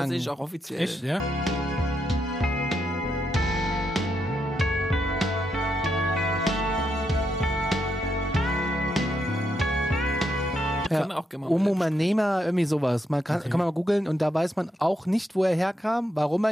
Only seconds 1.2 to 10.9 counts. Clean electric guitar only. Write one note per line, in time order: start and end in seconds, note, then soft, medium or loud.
1.20 3.34 F3 medium
1.20 2.08 B3 medium
1.20 1.78 C#4 medium
1.20 1.46 G#4 medium
1.47 2.39 G#4 medium
1.79 2.71 C#4 medium
2.09 3.02 B3 medium
2.41 3.34 G#4 medium
2.72 3.65 C#4 soft
3.03 3.40 B3 medium
3.34 5.83 E3 medium
3.34 4.59 A4 medium
3.65 4.28 C#4 medium
3.97 6.45 A3 medium
4.28 4.90 C#4 medium
4.60 5.20 A4 medium
4.91 5.52 C#4 medium
5.21 5.83 A4 medium
5.53 6.15 C#4 medium
5.84 8.34 E3 medium
5.84 7.08 A4 medium
6.15 6.77 C#4 medium
6.47 8.40 A3 medium
6.78 7.40 C#4 medium
7.09 7.70 A4 medium
7.40 8.03 C#4 medium
7.72 8.34 A4 medium
8.03 8.64 C#4 medium
8.34 10.83 F3 medium
8.34 9.58 G#4 medium
8.65 9.27 C#4 medium
8.96 10.87 B3 medium
9.27 9.90 C#4 medium
9.59 10.22 G#4 medium
9.90 10.52 C#4 medium
10.53 10.87 C#4 medium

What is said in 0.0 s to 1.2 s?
tatsächlich auch offiziell. Echt, ja?